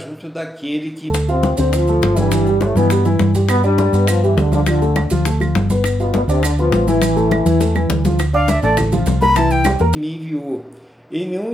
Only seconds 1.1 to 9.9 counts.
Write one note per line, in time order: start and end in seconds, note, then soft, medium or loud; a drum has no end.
1.10 1.53 D2 medium
1.10 1.24 A3 medium
1.10 1.24 A4 medium
1.10 high conga soft
1.10 maracas medium
1.15 high bongo medium
1.28 1.57 C3 medium
1.28 1.57 C4 medium
1.28 1.53 F4 medium
1.28 1.53 F5 medium
1.28 high conga soft
1.28 maracas soft
1.43 high bongo medium
1.43 high conga medium
1.43 maracas soft
1.57 1.99 D2 medium
1.57 1.73 D3 medium
1.57 1.83 C4 medium
1.57 1.73 D4 medium
1.57 1.83 C5 medium
1.57 maracas medium
1.73 2.18 F3 medium
1.73 2.17 F4 medium
1.73 high bongo medium
1.73 high conga soft
1.73 maracas medium
1.87 2.12 A3 medium
1.87 2.13 A4 medium
1.87 high conga soft
1.87 maracas soft
2.02 2.70 G1 medium
2.02 high bongo medium
2.02 low bongo medium
2.02 high conga medium
2.02 maracas soft
2.17 2.61 G2 medium
2.17 2.29 E3 medium
2.17 2.61 G3 loud
2.17 2.30 E4 medium
2.17 high conga medium
2.17 maracas medium
2.31 2.44 E3 medium
2.31 2.44 E4 medium
2.31 high bongo medium
2.31 high conga soft
2.31 maracas medium
2.46 2.71 G3 medium
2.46 2.71 G4 medium
2.46 high bongo soft
2.46 high conga soft
2.46 maracas soft
2.61 2.76 A2 medium
2.61 2.77 A3 medium
2.61 high bongo medium
2.61 high conga medium
2.61 maracas soft
2.75 3.16 G2 medium
2.75 3.06 B2 medium
2.75 2.88 E3 medium
2.75 3.06 B3 medium
2.75 2.88 E4 medium
2.75 high bongo soft
2.75 high conga soft
2.75 maracas medium
2.90 3.03 G3 medium
2.90 3.03 G4 medium
2.90 high bongo medium
2.90 high conga soft
2.90 maracas medium
3.05 3.29 E3 medium
3.05 3.29 E4 medium
3.05 high bongo soft
3.05 maracas soft
3.19 3.87 G2 medium
3.19 high bongo medium
3.19 low bongo medium
3.19 high conga medium
3.19 maracas soft
3.35 3.59 G3 medium
3.35 3.59 G4 medium
3.35 high conga medium
3.35 maracas medium
3.49 3.63 B2 medium
3.49 3.63 B3 loud
3.49 high bongo medium
3.49 claves medium
3.49 maracas medium
3.63 4.05 G2 medium
3.63 4.05 G3 medium
3.63 3.88 D4 medium
3.63 3.88 D5 medium
3.63 high conga soft
3.63 maracas soft
3.78 high bongo medium
3.78 high conga medium
3.78 maracas soft
3.93 4.34 G2 medium
3.93 4.18 B3 medium
3.93 4.18 B4 medium
3.93 maracas medium
4.07 4.23 F3 medium
4.07 4.23 F4 medium
4.07 high bongo medium
4.07 high conga soft
4.07 claves medium
4.07 maracas medium
4.23 4.38 E3 medium
4.23 4.47 G3 medium
4.23 4.38 E4 medium
4.23 4.47 G4 medium
4.23 high conga soft
4.23 maracas soft
4.37 5.05 D2 medium
4.37 4.52 D3 medium
4.37 4.53 D4 medium
4.37 high bongo medium
4.37 low bongo medium
4.37 high conga medium
4.37 maracas soft
4.52 4.60 D3 medium
4.52 4.64 F3 medium
4.52 4.61 D4 medium
4.52 4.64 F4 medium
4.52 high conga medium
4.52 maracas medium
4.66 5.08 D3 medium
4.66 4.79 F3 medium
4.66 5.09 D4 medium
4.66 4.79 F4 medium
4.66 high bongo medium
4.66 high conga soft
4.66 claves medium
4.66 maracas medium
4.82 5.06 A3 medium
4.82 5.06 A4 medium
4.82 high bongo soft
4.82 high conga soft
4.82 maracas soft
4.96 high bongo medium
4.96 high conga medium
4.96 claves medium
4.96 maracas soft
5.10 5.52 D2 medium
5.10 5.23 F3 medium
5.10 5.23 F4 medium
5.10 high bongo soft
5.10 high conga soft
5.10 maracas medium
5.25 5.38 A3 medium
5.25 5.38 A4 medium
5.25 high bongo medium
5.25 high conga soft
5.25 maracas medium
5.40 5.64 F3 medium
5.40 5.65 F4 medium
5.40 high bongo soft
5.40 high conga soft
5.40 claves medium
5.40 maracas soft
5.55 6.23 G1 medium
5.55 high bongo medium
5.55 low bongo medium
5.55 high conga medium
5.55 maracas soft
5.70 5.94 B3 medium
5.70 5.94 B4 medium
5.70 high conga medium
5.70 maracas medium
5.84 high bongo medium
5.84 claves medium
5.84 maracas medium
6.00 6.13 B2 medium
6.00 6.13 B3 medium
6.00 6.24 F4 medium
6.00 6.24 F5 medium
6.00 high conga soft
6.00 maracas soft
6.14 6.21 B2 medium
6.14 6.21 B3 medium
6.14 high bongo medium
6.14 high conga loud
6.14 maracas soft
6.28 6.69 D2 medium
6.28 6.43 C3 medium
6.28 6.43 C4 medium
6.28 6.53 D4 medium
6.28 6.53 D5 medium
6.28 maracas medium
6.43 6.50 D3 medium
6.43 6.50 D4 medium
6.43 high bongo medium
6.43 high conga soft
6.43 claves medium
6.43 maracas medium
6.58 6.86 F3 medium
6.58 6.83 B3 medium
6.58 6.85 F4 medium
6.58 6.83 B4 medium
6.58 high conga soft
6.58 maracas soft
6.72 7.40 A1 medium
6.72 high bongo medium
6.72 low bongo medium
6.72 high conga medium
6.72 maracas soft
6.87 6.99 E3 medium
6.87 7.87 E3 medium
6.87 7.00 E4 medium
6.87 7.87 E4 medium
6.87 high conga medium
6.87 maracas medium
7.02 7.14 E3 medium
7.02 7.14 E4 medium
7.02 high bongo medium
7.02 claves medium
7.02 maracas medium
7.16 7.40 A3 medium
7.16 7.41 A4 medium
7.16 high bongo soft
7.16 high conga soft
7.16 maracas soft
7.31 high bongo medium
7.31 high conga medium
7.31 claves medium
7.31 maracas soft
7.46 7.87 E2 medium
7.46 7.58 E3 medium
7.46 7.58 E4 medium
7.46 high bongo soft
7.46 maracas medium
7.60 7.72 A3 medium
7.60 7.72 A4 medium
7.60 high bongo medium
7.60 maracas medium
7.75 8.00 E3 medium
7.75 8.00 E4 medium
7.75 low bongo medium
7.75 claves medium
7.75 maracas soft
7.90 8.58 D2 medium
7.90 low bongo loud
7.90 high conga medium
7.90 maracas soft
8.05 8.17 F3 medium
8.05 8.17 F4 medium
8.05 low bongo medium
8.05 high conga medium
8.05 maracas medium
8.19 high bongo medium
8.19 claves medium
8.19 maracas medium
8.33 8.58 D4 medium
8.33 8.58 D5 medium
8.33 8.51 F5 medium
8.33 8.58 D6 medium
8.33 high bongo soft
8.33 high conga soft
8.48 8.62 E5 medium
8.48 high bongo medium
8.48 high conga medium
8.48 maracas medium
8.62 9.04 A1 medium
8.62 8.87 A3 medium
8.62 8.87 A4 medium
8.62 8.76 D5 medium
8.62 8.88 A5 medium
8.62 high bongo soft
8.62 high conga soft
8.62 maracas soft
8.77 high bongo medium
8.77 high conga soft
8.77 low conga medium
8.77 claves medium
8.77 maracas medium
8.92 9.16 F3 medium
8.92 9.17 F4 medium
8.92 9.17 F5 medium
8.92 high conga soft
8.92 low conga medium
8.92 maracas medium
9.06 9.74 C2 loud
9.06 high bongo soft
9.06 low bongo medium
9.06 high conga medium
9.06 maracas medium
9.21 9.34 A#3 medium
9.21 9.34 A#4 medium
9.21 9.34 A#5 medium
9.21 9.38 B5 loud
9.21 high bongo soft
9.21 high conga medium
9.21 maracas soft
9.36 9.60 E3 medium
9.36 9.61 E4 medium
9.36 9.61 E5 medium
9.36 9.53 A5 medium
9.36 high bongo medium
9.36 claves medium
9.36 maracas medium
9.50 9.66 G5 medium
9.50 high bongo soft
9.50 high conga soft
9.50 maracas medium
9.64 9.78 G3 medium
9.64 9.78 G4 medium
9.64 9.78 G5 medium
9.64 high bongo medium
9.64 high conga loud
9.64 claves medium
9.64 maracas medium
9.79 9.95 E2 medium
9.79 9.95 A#3 medium
9.79 9.95 A#4 medium
9.79 9.95 A#5 medium
9.79 high bongo soft
9.79 maracas soft